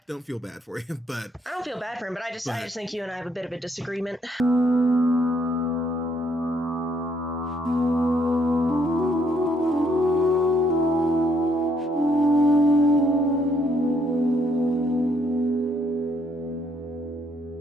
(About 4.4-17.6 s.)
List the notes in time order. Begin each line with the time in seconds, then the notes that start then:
Already playing: E2 B3
7.65 B3
8.70 D4
8.86 E4
8.99 F#4
9.13 E4
9.24 E4
9.36 F#4
9.47 E4
9.58 E4
9.72 D4
9.86 F#4
10.70 E4
11.94 D4
12.98 C#4
13.67 B3
16.59 E2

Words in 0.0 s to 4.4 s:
Don't feel bad for him but I don't feel bad for him, but I just I just think you and I have a bit of a disagreement